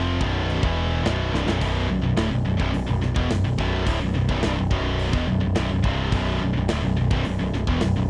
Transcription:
0.00 0.18 F1 loud
0.00 0.20 F2 loud
0.00 0.21 C3 loud
0.00 0.19 F3 loud
0.00 0.21 F3 loud
0.21 0.60 B0 medium
0.21 0.62 B1 medium
0.21 0.62 F#2 loud
0.21 0.63 B2 loud
0.21 kick loud
0.50 crash medium
0.63 1.02 E1 medium
0.63 1.03 E2 medium
0.63 1.04 B2 medium
0.63 1.05 E3 loud
0.63 kick loud
1.04 1.31 B0 medium
1.04 1.31 B1 medium
1.04 1.32 F#2 medium
1.04 1.32 B2 loud
1.04 snare loud
1.04 crash medium
1.31 1.46 C1 medium
1.31 1.45 C2 loud
1.31 1.46 G2 loud
1.31 snare medium
1.45 1.60 B0 medium
1.45 1.57 B1 medium
1.45 1.58 F#2 loud
1.45 snare loud
1.59 1.87 B0 medium
1.59 1.87 B1 loud
1.59 1.87 F#2 loud
1.59 1.88 B2 loud
1.59 kick loud
1.59 open hi-hat medium
1.88 2.02 B0 medium
1.88 2.00 B1 medium
1.88 2.01 F#2 medium
2.02 2.16 B0 medium
2.02 2.16 B1 medium
2.02 2.16 F#2 medium
2.16 2.30 D1 medium
2.16 2.30 D2 loud
2.16 2.30 A2 loud
2.16 snare loud
2.16 open hi-hat medium
2.31 2.45 B0 medium
2.31 2.43 B1 medium
2.31 2.44 F#2 medium
2.45 2.59 B0 medium
2.45 2.58 B1 medium
2.45 2.59 F#2 medium
2.59 2.73 B0 medium
2.59 2.72 B1 medium
2.59 2.71 F#2 loud
2.59 kick loud
2.73 2.87 B0 medium
2.73 2.86 B1 medium
2.73 2.86 F#2 medium
2.73 open hi-hat medium
2.87 3.01 B0 medium
2.87 3.00 B1 medium
2.87 3.00 F#2 medium
3.01 3.15 B0 medium
3.01 3.15 B1 medium
3.01 3.16 F#2 medium
3.01 snare soft
3.16 3.29 E1 medium
3.16 3.29 E2 medium
3.16 3.30 B2 loud
3.16 kick loud
3.30 3.43 B0 medium
3.30 3.44 B1 medium
3.30 3.44 F#2 medium
3.30 snare loud
3.30 open hi-hat medium
3.44 3.57 B0 medium
3.44 3.57 B1 medium
3.44 3.58 F#2 medium
3.58 3.85 B0 loud
3.58 3.85 B1 medium
3.58 3.86 F#2 loud
3.58 3.86 B2 loud
3.58 kick loud
3.86 4.00 D1 medium
3.86 3.99 D2 loud
3.86 4.00 A2 loud
3.86 kick loud
3.86 open hi-hat medium
4.00 4.14 B0 medium
4.00 4.14 B1 medium
4.00 4.14 F#2 medium
4.15 4.28 B0 medium
4.15 4.28 B1 medium
4.15 4.28 F#2 medium
4.29 4.42 B0 loud
4.29 4.41 B1 loud
4.29 4.42 F#2 loud
4.29 kick loud
4.41 4.57 C1 loud
4.41 4.55 C2 loud
4.41 4.56 G2 loud
4.41 snare loud
4.41 open hi-hat medium
4.58 4.71 B0 medium
4.58 4.70 B1 medium
4.58 4.70 F#2 medium
4.71 5.10 B0 medium
4.71 5.13 B1 medium
4.71 5.13 F#2 loud
4.71 5.13 B2 loud
4.71 kick loud
4.99 open hi-hat medium
5.13 5.27 E1 loud
5.13 5.27 E2 medium
5.13 5.27 B2 medium
5.13 kick loud
5.28 5.42 B0 medium
5.28 5.39 B1 medium
5.28 5.40 F#2 medium
5.40 5.55 B1 medium
5.40 5.55 F#2 medium
5.45 5.56 B0 medium
5.55 5.70 B0 loud
5.55 5.69 B1 medium
5.55 5.70 F#2 loud
5.55 snare loud
5.55 open hi-hat medium
5.71 5.83 B0 medium
5.71 5.85 B1 medium
5.71 5.85 F#2 medium
5.83 6.10 C1 loud
5.83 6.12 C2 medium
5.83 6.12 G2 loud
5.83 6.13 C3 loud
5.83 kick loud
6.12 6.39 B0 loud
6.12 6.40 B1 loud
6.12 6.41 F#2 loud
6.12 6.41 B2 loud
6.12 kick loud
6.12 open hi-hat medium
6.42 6.54 B0 medium
6.42 6.55 B1 medium
6.42 6.56 F#2 medium
6.53 6.69 B0 medium
6.53 6.68 B1 medium
6.57 6.69 B1 medium
6.57 6.69 F#2 medium
6.68 6.83 D1 loud
6.68 6.82 D2 loud
6.68 6.82 A2 loud
6.68 snare loud
6.68 open hi-hat medium
6.84 6.97 B0 medium
6.84 6.95 B1 medium
6.84 6.95 F#2 medium
6.97 7.10 B0 medium
6.97 7.10 B1 medium
6.97 7.11 F#2 medium
7.11 7.24 B0 medium
7.11 7.25 B1 medium
7.11 7.25 F#2 medium
7.11 kick loud
7.25 7.40 B0 medium
7.25 7.38 B1 medium
7.25 7.39 F#2 medium
7.25 open hi-hat medium
7.40 7.53 B0 medium
7.40 7.53 B1 medium
7.40 7.54 F#2 medium
7.54 7.66 B0 medium
7.54 7.67 B1 medium
7.54 7.68 F#2 medium
7.54 snare soft
7.67 7.80 E1 loud
7.67 7.81 E2 medium
7.67 7.82 B2 medium
7.67 kick loud
7.81 7.96 B0 medium
7.81 7.96 B1 medium
7.81 7.96 F#2 medium
7.81 snare loud
7.81 open hi-hat medium
7.97 8.09 B0 medium
7.97 8.09 B1 medium
7.97 8.09 F#2 medium

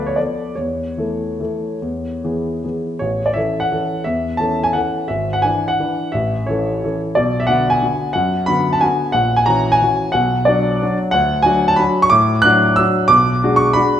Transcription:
0.00 0.18 D2 soft
0.00 0.14 F3 soft
0.00 0.14 B3 soft
0.00 0.14 A4 soft
0.00 0.19 B4 medium
0.00 0.16 D5 medium
0.07 0.17 C#5 medium
0.16 0.54 F3 soft
0.16 0.54 B3 soft
0.16 0.54 A4 soft
0.16 0.57 D5 medium
0.55 0.96 E2 soft
0.55 2.83 C#5 medium
0.98 1.35 E3 soft
0.98 1.36 A3 soft
0.98 1.36 A4 soft
1.39 1.77 E3 soft
1.39 1.78 A3 soft
1.39 1.78 A4 soft
1.82 2.22 E2 soft
2.24 2.60 E3 soft
2.24 2.61 B3 soft
2.24 2.61 G#4 soft
2.64 2.99 E3 soft
2.64 2.99 B3 soft
2.64 2.99 G#4 soft
2.99 3.36 A1 soft
2.99 3.27 C#5 medium
3.26 3.36 D5 medium
3.34 3.68 E3 soft
3.34 3.68 C#4 soft
3.34 3.69 A4 soft
3.34 3.62 E5 medium
3.60 4.05 F#5 medium
3.72 4.03 E3 soft
3.72 4.03 C#4 soft
3.72 4.03 A4 soft
4.04 4.39 E2 soft
4.04 4.39 E5 medium
4.37 4.71 E3 soft
4.37 4.72 C#4 soft
4.37 4.72 A4 soft
4.37 4.65 A5 medium
4.64 4.74 G#5 medium
4.73 5.07 E3 soft
4.73 5.07 C#4 soft
4.73 5.07 A4 soft
4.73 5.10 F#5 medium
5.08 5.43 G#1 soft
5.08 5.35 E5 medium
5.33 5.43 F#5 medium
5.42 5.77 E3 soft
5.42 5.77 D4 soft
5.42 5.77 B4 soft
5.42 5.70 G#5 medium
5.68 6.13 F#5 medium
5.80 6.11 E3 soft
5.80 6.11 D4 soft
5.80 6.11 B4 soft
6.12 6.48 A1 medium
6.12 6.47 E5 medium
6.47 6.80 E3 soft
6.47 6.80 C#4 soft
6.47 6.81 A4 soft
6.47 7.00 C#5 medium
6.84 7.14 E3 soft
6.84 7.14 C#4 soft
6.84 7.14 A4 soft
7.15 7.48 B1 medium
7.15 7.40 D5 medium
7.40 7.49 E5 medium
7.47 7.79 D3 soft
7.47 7.79 B3 soft
7.47 7.79 F#4 soft
7.47 7.73 F#5 medium
7.70 8.14 G#5 medium
7.82 8.12 D3 soft
7.82 8.13 B3 soft
7.82 8.13 F#4 soft
8.13 8.47 F#2 medium
8.13 8.47 F#5 medium
8.46 8.79 D3 soft
8.46 8.79 B3 soft
8.46 8.79 F#4 soft
8.46 8.73 B5 medium
8.73 8.82 A5 medium
8.81 9.12 D3 soft
8.81 9.12 B3 soft
8.81 9.12 F#4 soft
8.81 9.14 G#5 medium
9.12 9.46 A#1 medium
9.12 9.38 F#5 medium
9.36 9.46 G#5 medium
9.46 9.79 E3 soft
9.46 9.79 C#4 soft
9.46 9.79 F#4 soft
9.46 9.72 A#5 medium
9.72 10.15 G#5 loud
9.82 10.12 E3 soft
9.82 10.12 C#4 soft
9.82 10.12 F#4 soft
10.12 10.47 B1 medium
10.12 10.47 F#5 medium
10.45 10.78 F#3 soft
10.45 10.79 D4 medium
10.45 10.79 F#4 medium
10.45 10.97 D5 medium
10.82 11.11 F#3 soft
10.82 11.11 D4 soft
10.82 11.11 F#4 soft
11.11 11.44 D2 medium
11.11 11.44 F#5 medium
11.42 11.75 F#3 medium
11.42 11.75 D4 soft
11.42 11.76 F#4 medium
11.42 11.69 G#5 medium
11.68 11.78 A5 loud
11.76 12.08 F#3 soft
11.76 12.09 D4 soft
11.76 12.09 F#4 soft
11.76 12.03 B5 medium
12.02 12.11 C#6 loud
12.10 12.43 A2 medium
12.10 12.43 D6 loud
12.42 12.75 F#3 medium
12.42 12.75 D4 medium
12.42 12.75 F#4 medium
12.42 12.77 F#6 loud
12.76 13.08 F#3 soft
12.76 13.08 D4 medium
12.76 13.08 F#4 medium
12.76 13.10 E6 loud
13.08 13.42 B1 medium
13.08 13.59 D6 loud
13.43 13.74 G#3 medium
13.43 13.74 D4 medium
13.43 13.74 F#4 medium
13.56 13.75 C#6 loud
13.73 14.00 G#3 medium
13.73 14.00 D4 medium
13.73 14.00 F#4 medium
13.73 14.00 B5 loud

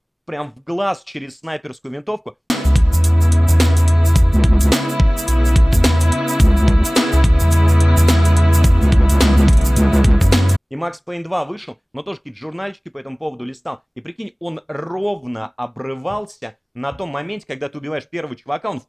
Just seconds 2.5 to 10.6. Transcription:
2.50 10.57 C#3 medium
2.50 10.57 G#3 medium
2.50 10.57 B3 medium
2.50 10.57 E4 medium
2.65 2.90 C#2 medium
2.65 shaker soft
2.76 kick loud
2.76 closed hi-hat medium
2.93 3.46 E2 medium
2.93 shaker medium
3.04 closed hi-hat medium
3.04 shaker medium
3.21 shaker soft
3.32 closed hi-hat medium
3.48 4.30 E2 medium
3.48 shaker medium
3.60 snare loud
3.60 closed hi-hat medium
3.60 shaker medium
3.77 closed hi-hat medium
3.77 shaker soft
3.88 closed hi-hat medium
4.05 shaker medium
4.16 kick loud
4.16 closed hi-hat medium
4.16 shaker medium
4.33 4.70 C#2 medium
4.33 shaker soft
4.44 kick loud
4.44 closed hi-hat soft
4.61 closed hi-hat medium
4.61 shaker medium
4.72 snare loud
4.72 closed hi-hat medium
4.72 shaker medium
4.89 shaker soft
5.00 kick loud
5.18 shaker medium
5.28 5.70 B1 medium
5.28 closed hi-hat medium
5.28 shaker medium
5.45 shaker soft
5.56 kick loud
5.56 closed hi-hat medium
5.73 5.82 E2 medium
5.73 kick medium
5.73 shaker medium
5.84 6.11 E2 medium
5.84 snare loud
5.84 closed hi-hat medium
5.84 shaker medium
6.00 closed hi-hat medium
6.00 shaker soft
6.12 closed hi-hat medium
6.28 shaker medium
6.40 6.82 C#2 medium
6.40 kick loud
6.40 closed hi-hat medium
6.40 shaker medium
6.57 shaker soft
6.68 kick loud
6.68 closed hi-hat soft
6.85 closed hi-hat medium
6.85 shaker medium
6.96 snare loud
6.96 closed hi-hat medium
6.96 shaker medium
7.12 7.39 C#2 loud
7.12 shaker soft
7.24 kick loud
7.24 closed hi-hat medium
7.40 7.95 E2 medium
7.40 shaker medium
7.51 closed hi-hat medium
7.51 shaker medium
7.68 shaker soft
7.80 closed hi-hat medium
7.97 8.79 E2 medium
7.97 shaker medium
8.08 snare loud
8.08 closed hi-hat medium
8.08 shaker medium
8.25 closed hi-hat medium
8.25 shaker soft
8.37 closed hi-hat medium
8.53 shaker medium
8.64 kick loud
8.64 closed hi-hat medium
8.64 shaker medium
8.81 9.19 C#2 medium
8.81 shaker soft
8.92 kick loud
8.92 closed hi-hat soft
9.09 closed hi-hat medium
9.09 shaker medium
9.20 9.47 C#2 loud
9.20 snare loud
9.20 closed hi-hat medium
9.20 shaker medium
9.38 shaker soft
9.48 9.75 B1 medium
9.48 kick loud
9.48 closed hi-hat medium
9.53 closed hi-hat soft
9.57 closed hi-hat soft
9.61 closed hi-hat soft
9.61 shaker medium
9.76 10.19 C#2 medium
9.76 closed hi-hat medium
9.76 shaker medium
9.93 shaker soft
10.04 kick loud
10.04 closed hi-hat medium
10.21 10.57 F#2 medium
10.21 kick medium
10.21 shaker medium
10.32 snare loud
10.32 closed hi-hat medium
10.32 shaker medium
10.49 closed hi-hat medium
10.49 shaker soft

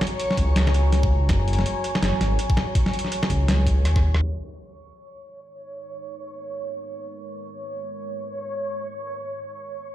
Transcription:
0.00 4.80 F#4 medium
0.00 4.20 C#5 medium
0.00 5.43 C#5 medium
0.00 5.20 G#5 medium
0.00 5.25 A#5 medium
0.00 snare medium
0.00 closed hi-hat soft
0.07 closed hi-hat medium
0.20 closed hi-hat medium
0.31 snare soft
0.37 1.28 C#2 medium
0.37 kick medium
0.37 closed hi-hat medium
0.56 snare loud
0.56 closed hi-hat medium
0.67 snare medium
0.74 closed hi-hat medium
0.92 snare soft
0.92 closed hi-hat medium
1.03 kick loud
1.29 1.65 F#1 loud
1.29 kick loud
1.29 snare medium
1.29 closed hi-hat medium
1.48 closed hi-hat soft
1.53 closed hi-hat medium
1.59 snare medium
1.66 closed hi-hat medium
1.84 closed hi-hat medium
1.95 snare medium
2.02 2.12 F#1 medium
2.02 snare loud
2.02 closed hi-hat medium
2.21 2.38 G#1 medium
2.21 snare medium
2.21 closed hi-hat medium
2.39 closed hi-hat medium
2.50 kick loud
2.57 snare medium
2.75 kick loud
2.75 closed hi-hat medium
2.86 snare medium
2.93 closed hi-hat soft
2.99 closed hi-hat medium
3.05 snare soft
3.12 closed hi-hat medium
3.23 snare medium
3.30 3.87 C#2 medium
3.30 kick medium
3.30 closed hi-hat medium
3.48 snare loud
3.48 snare medium
3.48 closed hi-hat medium
3.67 kick medium
3.67 closed hi-hat medium
3.85 4.21 D#2 loud
3.85 cross-stick medium
3.85 closed hi-hat medium
3.96 kick loud
3.96 cross-stick medium
4.14 cross-stick medium
4.21 9.95 G#3 medium
4.21 9.95 C#5 medium
4.26 9.95 D#4 medium
4.69 9.95 A#4 medium
5.15 9.95 B4 medium

